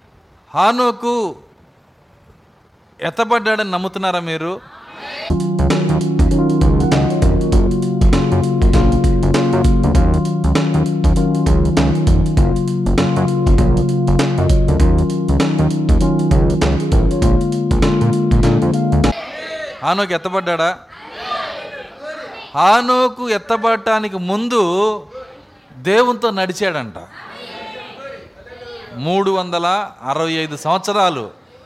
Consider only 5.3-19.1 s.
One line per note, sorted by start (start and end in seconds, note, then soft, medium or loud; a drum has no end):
5.30 5.67 D#3 medium
5.30 5.67 F#3 medium
5.30 5.67 C#4 medium
5.30 5.67 F4 medium
5.40 closed hi-hat medium
5.59 5.68 C#2 medium
5.59 closed hi-hat medium
5.70 6.27 D#3 medium
5.70 6.27 F#3 medium
5.70 6.28 C#4 medium
5.70 6.28 F#4 medium
5.70 snare loud
5.70 closed hi-hat medium
5.89 5.98 D#2 medium
5.89 closed hi-hat medium
6.01 closed hi-hat medium
6.19 6.28 D#2 medium
6.19 kick medium
6.19 closed hi-hat medium
6.31 6.88 D#3 medium
6.31 6.88 F#3 medium
6.31 6.62 C#4 medium
6.31 6.40 D#4 medium
6.31 closed hi-hat medium
6.39 6.65 F4 loud
6.50 closed hi-hat soft
6.61 6.85 C#2 medium
6.61 kick medium
6.61 closed hi-hat medium
6.80 6.92 A#4 soft
6.80 6.91 F#5 medium
6.80 closed hi-hat medium
6.92 7.06 C#2 medium
6.92 7.10 F#4 medium
6.92 7.10 D#5 medium
6.92 snare loud
6.92 closed hi-hat medium
7.10 7.22 F4 medium
7.10 7.21 C#5 medium
7.10 closed hi-hat soft
7.22 7.36 F1 medium
7.22 7.40 C#4 medium
7.22 7.40 A#4 medium
7.22 kick loud
7.22 closed hi-hat medium
7.41 7.52 A#3 soft
7.41 7.70 F#4 medium
7.41 closed hi-hat soft
7.52 7.67 F#1 loud
7.52 8.09 C#3 medium
7.52 8.09 F#3 medium
7.52 8.09 A#3 medium
7.52 8.10 F4 medium
7.52 kick loud
7.52 closed hi-hat medium
7.71 closed hi-hat soft
7.82 closed hi-hat medium
8.01 8.10 F#1 medium
8.01 kick medium
8.01 closed hi-hat medium
8.12 8.21 F#2 soft
8.12 8.70 C#3 medium
8.12 8.70 F#3 medium
8.12 8.70 A#3 medium
8.12 8.70 F4 loud
8.12 snare loud
8.12 closed hi-hat medium
8.32 8.41 F#2 loud
8.32 closed hi-hat soft
8.43 closed hi-hat medium
8.62 8.71 F#1 medium
8.62 kick medium
8.62 closed hi-hat soft
8.73 8.97 A#1 loud
8.73 9.30 C#3 medium
8.73 9.30 F#3 medium
8.73 9.31 A#3 medium
8.73 9.31 F4 loud
8.73 kick loud
8.73 snare medium
8.73 closed hi-hat medium
8.92 closed hi-hat medium
9.04 kick medium
9.04 closed hi-hat medium
9.23 9.32 F#1 loud
9.23 closed hi-hat soft
9.34 9.91 C#3 medium
9.34 9.91 F#3 medium
9.34 9.91 A#3 medium
9.34 9.92 F4 loud
9.34 snare loud
9.34 closed hi-hat medium
9.53 9.62 F#2 loud
9.53 closed hi-hat medium
9.64 kick loud
9.64 closed hi-hat medium
9.83 9.92 D2 medium
9.83 closed hi-hat medium
9.94 10.18 D#2 loud
9.94 10.51 D#3 medium
9.94 10.52 F#3 medium
9.94 10.52 C#4 medium
9.94 10.52 F4 medium
9.94 kick loud
9.94 closed hi-hat medium
10.14 closed hi-hat soft
10.25 closed hi-hat medium
10.44 10.53 C#2 medium
10.44 closed hi-hat medium
10.55 11.12 D#3 medium
10.55 11.12 F#3 medium
10.55 11.12 C#4 medium
10.55 11.13 F4 medium
10.55 snare loud
10.55 closed hi-hat medium
10.74 10.83 D#2 medium
10.74 closed hi-hat soft
10.86 closed hi-hat medium
11.04 11.13 D#2 medium
11.04 kick medium
11.04 closed hi-hat soft
11.16 11.73 D#3 medium
11.16 11.73 F#3 medium
11.16 11.73 C#4 medium
11.16 11.73 F4 loud
11.16 closed hi-hat medium
11.35 closed hi-hat medium
11.46 11.70 C#2 loud
11.46 kick medium
11.46 closed hi-hat medium
11.65 closed hi-hat soft
11.76 11.91 C#2 loud
11.76 12.33 D#3 medium
11.76 12.34 F#3 medium
11.76 12.34 C#4 medium
11.76 12.34 D#4 medium
11.76 snare loud
11.76 closed hi-hat medium
11.95 closed hi-hat soft
12.07 12.21 F1 medium
12.07 kick loud
12.07 closed hi-hat medium
12.26 closed hi-hat soft
12.37 12.52 F#1 loud
12.37 12.94 C#3 medium
12.37 12.94 F#3 medium
12.37 12.94 A#3 medium
12.37 12.95 F4 medium
12.37 kick loud
12.37 closed hi-hat medium
12.56 closed hi-hat soft
12.68 closed hi-hat medium
12.86 12.95 F#1 medium
12.86 closed hi-hat soft
12.97 13.05 F#2 soft
12.97 13.54 C#3 medium
12.97 13.55 F#3 medium
12.97 13.55 A#3 medium
12.97 13.55 F4 loud
12.97 snare loud
12.97 closed hi-hat medium
13.16 13.25 F#2 loud
13.16 closed hi-hat medium
13.28 closed hi-hat medium
13.46 13.56 F#1 medium
13.46 kick medium
13.46 closed hi-hat soft
13.58 13.82 A#1 loud
13.58 14.15 C#3 medium
13.58 14.15 F#3 medium
13.58 14.15 A#3 medium
13.58 14.16 F4 medium
13.58 kick medium
13.58 closed hi-hat medium
13.77 closed hi-hat medium
13.89 closed hi-hat medium
14.07 14.17 F#1 loud
14.07 closed hi-hat medium
14.19 snare loud
14.19 closed hi-hat medium
14.38 14.47 F#2 loud
14.38 14.49 F#4 medium
14.38 14.49 D#5 medium
14.38 closed hi-hat soft
14.49 14.68 F4 medium
14.49 14.67 C#5 medium
14.49 kick loud
14.49 closed hi-hat medium
14.68 14.77 D2 medium
14.68 14.79 C#4 soft
14.68 14.97 A#4 medium
14.68 closed hi-hat medium
14.79 15.03 D#2 loud
14.79 15.36 D#3 medium
14.79 15.37 F#3 medium
14.79 15.37 C#4 medium
14.79 15.37 F4 medium
14.79 kick loud
14.79 closed hi-hat medium
14.98 closed hi-hat soft
15.10 closed hi-hat medium
15.28 15.38 C#2 medium
15.28 closed hi-hat medium
15.40 15.97 D#3 medium
15.40 15.97 F#3 medium
15.40 15.97 C#4 medium
15.40 15.98 D#4 medium
15.40 snare loud
15.40 closed hi-hat medium
15.59 15.68 D#2 medium
15.59 closed hi-hat medium
15.70 closed hi-hat medium
15.89 15.98 D#2 medium
15.89 kick medium
15.89 closed hi-hat soft
16.01 16.58 D#3 loud
16.01 16.58 F#3 medium
16.01 16.58 C#4 medium
16.01 16.58 F4 loud
16.01 closed hi-hat medium
16.19 closed hi-hat medium
16.31 16.54 C#2 medium
16.31 kick medium
16.31 closed hi-hat medium
16.50 closed hi-hat medium
16.61 16.76 C#2 medium
16.61 snare loud
16.61 closed hi-hat medium
16.80 16.91 G#4 medium
16.80 closed hi-hat soft
16.92 17.06 A1 medium
16.92 17.10 C#4 medium
16.92 17.10 A#4 medium
16.92 kick loud
16.92 closed hi-hat medium
17.11 17.22 F4 medium
17.11 17.39 C#5 medium
17.11 closed hi-hat medium
17.22 17.36 A#1 loud
17.22 17.79 D3 medium
17.22 17.79 G#3 medium
17.22 17.79 A#3 medium
17.22 17.79 F4 medium
17.22 kick loud
17.22 closed hi-hat medium
17.41 closed hi-hat soft
17.52 closed hi-hat medium
17.71 17.80 A#1 medium
17.71 kick medium
17.71 closed hi-hat medium
17.82 17.90 A#2 soft
17.82 18.39 D3 medium
17.82 18.39 G#3 medium
17.82 18.40 A#3 medium
17.82 18.40 F4 loud
17.82 snare loud
17.82 closed hi-hat medium
18.01 18.10 A#2 loud
18.01 closed hi-hat soft
18.13 closed hi-hat medium
18.31 18.40 A#1 loud
18.31 kick medium
18.31 closed hi-hat soft
18.43 18.58 A#2 loud
18.43 19.00 D3 medium
18.43 19.00 G#3 medium
18.43 19.00 A#3 medium
18.43 19.01 D4 medium
18.43 snare medium
18.43 closed hi-hat medium
18.62 18.71 F2 medium
18.62 closed hi-hat medium
18.74 19.02 F5 medium
18.74 closed hi-hat medium
18.92 19.01 D2 medium
18.92 closed hi-hat medium
19.04 19.12 A#1 medium
19.04 19.12 G#4 medium
19.04 19.12 F5 medium
19.04 19.12 G#5 medium
19.04 snare loud
19.04 closed hi-hat medium